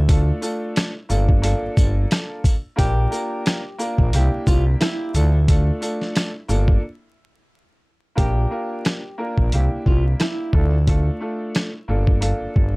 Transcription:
Already playing: D2
0.09 A3 D4 F4 A4, kick, closed hi-hat, sleigh bells
0.42 A3 D4 F4 A4, shaker, sleigh bells
0.76 cross-stick, snare, closed hi-hat, sleigh bells
1.09 G1 A#3 D4 F4 A4, shaker, sleigh bells
1.29 kick
1.42 A#3 D4 F4 A4, closed hi-hat, sleigh bells
1.63 G1
1.77 G1, kick, shaker, sleigh bells
2.11 cross-stick, snare, closed hi-hat, sleigh bells
2.44 kick, closed hi-hat, shaker, sleigh bells
2.76 A#1 A#3 D4 F4 G4 A#4, kick, closed hi-hat, sleigh bells
3.11 A#3 D4 F4 A#4, shaker, sleigh bells
3.46 cross-stick, snare, closed hi-hat, sleigh bells
3.78 A#3 D4 F4 A#4, shaker, sleigh bells
3.98 A#1, kick
4.13 C2 A#3 D4 E4 G4, closed hi-hat, sleigh bells
4.47 C2 F4, kick, shaker, sleigh bells
4.81 E4, cross-stick, snare, closed hi-hat, sleigh bells
5.14 D2 A3 D4 F4 A4, closed hi-hat, shaker, sleigh bells
5.48 A3 D4 F4 A4, kick, closed hi-hat, sleigh bells
5.81 A3 D4 F4 A4, closed hi-hat, shaker, sleigh bells
6.01 snare
6.15 cross-stick, snare, closed hi-hat, sleigh bells
6.48 G1 A#3 D4 F4 A4, shaker, sleigh bells
6.68 kick
8.15 A#1 A#3 D4 F4 G4 A#4, kick, closed hi-hat
8.50 A#3 D4 F4 A#4
8.85 cross-stick, snare, closed hi-hat
9.18 A#3 D4 F4 A#4
9.38 A#1, kick
9.52 C2 A#3 D4 E4 G4, closed hi-hat
9.86 C2 F4, kick
10.20 E4, cross-stick, snare, closed hi-hat
10.53 D2 A3 D4 F4 A4, kick
10.87 A3 D4 F4 A4, kick, closed hi-hat
11.20 A3 D4 F4 A4
11.55 cross-stick, snare, closed hi-hat
11.88 G1 A#3 D4 F4 A4
12.07 kick
12.21 A#3 D4 F4 A4, closed hi-hat
12.41 G1
12.56 G1, kick

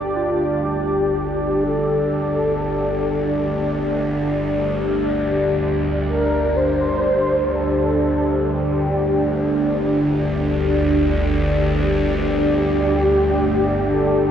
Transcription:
Already playing: G1 D2 D4 G4 D5
0.16 F4
0.65 G4
1.64 A4
6.07 A#4
6.56 C5
7.55 A4
8.54 G4
12.46 G4
13.93 A4

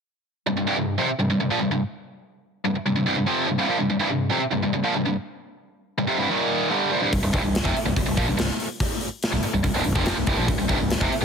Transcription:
0.47 C2 G2
0.57 C2 G2
0.67 C2 G2
0.77 C2 G2
0.98 F2 C3
1.08 muted distorted electric guitar stroke
1.19 C2 G2
1.30 C2 G2
1.40 C2 G2
1.50 A#2 F3
1.61 C2 G2
1.71 C2 G2
2.64 C2 G2
2.75 muted distorted electric guitar stroke
2.86 C2 G2
2.96 C2 G2
3.06 C2 G2
3.17 C2 G2
3.26 F2 C3 F3
3.48 C2 G2
3.58 C2 G2
3.68 A#2 F3
3.79 C2 G2
3.90 C2 G2
4.00 C2 G2
4.11 C2 G2
4.31 F2 C3
4.41 muted distorted electric guitar stroke
4.52 C2 G2
4.63 C2 G2
4.74 C2 G2
4.84 A#2 F3
4.95 C2 G2
5.05 C2 G2
5.98 C2 G2
6.07 F2 C3
6.18 C2 G2
6.29 D#2 A#2 D#3
6.70 G2 D3 G3
6.91 A#2 F3
7.02 C2 G2
7.12 C1 C2 G2, kick, open hi-hat
7.23 C1 C2 G2
7.33 C1 C2 G2, kick, open hi-hat
7.43 C1 C2 G2
7.55 snare, open hi-hat
7.64 F1 F2 C3, kick
7.75 muted distorted electric guitar stroke, muted fingered electric bass stroke, open hi-hat
7.86 C1 C2 G2
7.96 C1 C2 G2, kick, open hi-hat
8.06 C1 C2 G2
8.17 A#1 A#2 F3, kick, open hi-hat
8.27 C1 C2 G2
8.37 C1 C2 G2, snare, open hi-hat
8.60 open hi-hat
8.80 kick, open hi-hat
9.01 open hi-hat
9.23 snare, open hi-hat
9.32 C1 C2 G2
9.43 muted distorted electric guitar stroke, muted fingered electric bass stroke, open hi-hat
9.53 C1 C2 G2
9.63 C1 C2 G2, kick, open hi-hat
9.74 C1 C2 G2
9.84 C1 C2 G2, open hi-hat
9.95 F1 F2 C3 F3, kick
10.06 snare, open hi-hat
10.16 C1 C2 G2
10.27 C1 C2 G2, kick, open hi-hat
10.37 A#1 A#2 F3
10.47 C1 C2 G2, kick, open hi-hat
10.58 C1 C2 G2
10.68 C1 C2 G2, kick, open hi-hat
10.79 C1 C2 G2
10.90 snare, open hi-hat
11.00 F1 F2 C3, kick
11.11 muted distorted electric guitar stroke, muted fingered electric bass stroke, open hi-hat

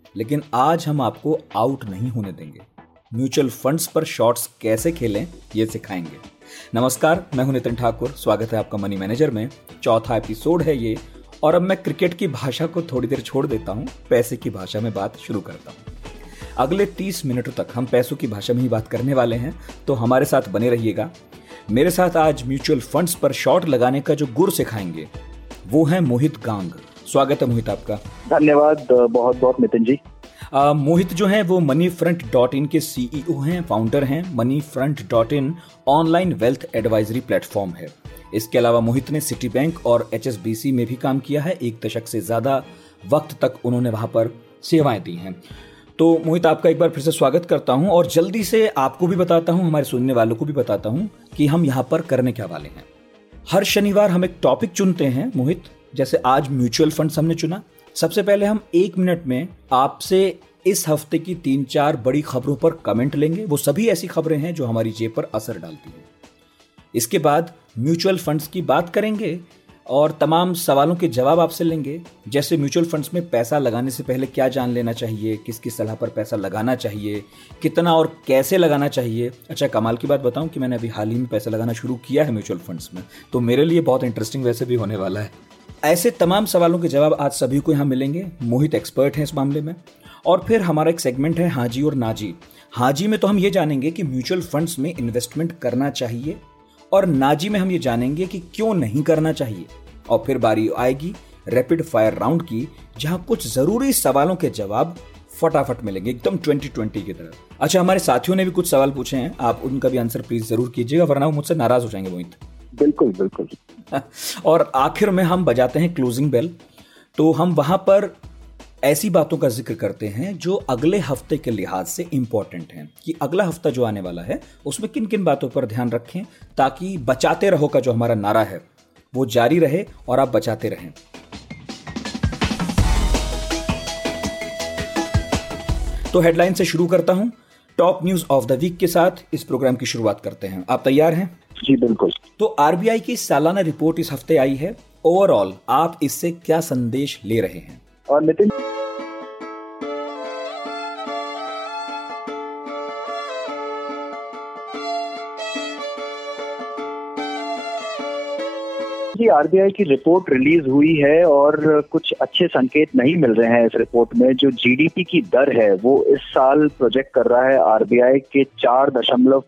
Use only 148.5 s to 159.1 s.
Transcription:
Already playing: A4 C#5
148.58 E4 A4 C#5 E5
148.99 E4 A4 C#5 E5
149.21 A4 C#5 E5
149.41 E4 A4 C#5 E5
149.81 D4 A4 D5 F5
150.08 D5 F5
150.14 C5 E5
150.24 D4 A4 D5 F5
150.46 D5 F5 G5
150.52 E5 F5
150.58 D5
150.65 D4 A4 D5 F5 A5
150.97 E5 G5
151.06 D4 A4 D5 F5
151.37 E5 G5
151.47 D4 A4 D5 F5
151.68 F5 A5
151.88 D4 A4 D5 F5
152.10 A4 D5 F5
152.27 D4 A4 D5 F5
152.66 D4 A4 D5 F5
152.89 A4 D5 F5
153.05 D4 A4 D5 F5
153.28 C5 E5
153.46 D4 A4 D5 F5
153.89 D4 A4 D5 F5
154.13 A4 D5 F5
154.33 D4 A4 D5 F5
154.56 A4 D5 F5
154.67 G5
154.74 D4 A4 D5 F5
155.16 D4 A4 D5 F5
155.39 E5
155.55 D4 A4 D5 F5
155.78 A4 D5 F5
155.97 D4 A4 D5 F5
156.37 D4 A4 D5 F5
156.59 A4 D5 F5
156.77 D4 A4 D5 F5
157.17 D4 A4 D5 F5 G5
157.39 F5
157.57 D4 A4 D5 F5
157.80 A4 D5 E5 F5
157.97 D4 A4 D5 F5
158.38 E4 A4 C#5 E5
158.46 D5
158.54 C#5
158.80 E4 A4 C#5 E5

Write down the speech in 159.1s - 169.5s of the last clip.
जी आरबीआई की रिपोर्ट रिलीज़ हुई है और कुछ अच्छे संकेत नहीं मिल रहे हैं इस रिपोर्ट में। जो जीडीपी की दर है वो इस साल प्रोजेक्ट कर रहा है आरबीआई के चार दशमलव